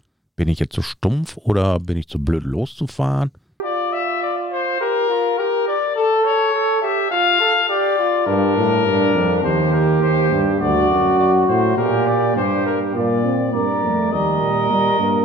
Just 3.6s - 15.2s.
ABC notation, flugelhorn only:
X:1
M:4/4
L:1/8
Q:1/4=103
K:Gm
V:1 name="Flugelhorn"
F4 G F G z | A2 A G F A G F | D2 D2 G4 | ^F4 G2 G2 |
F2 B2 B4 |]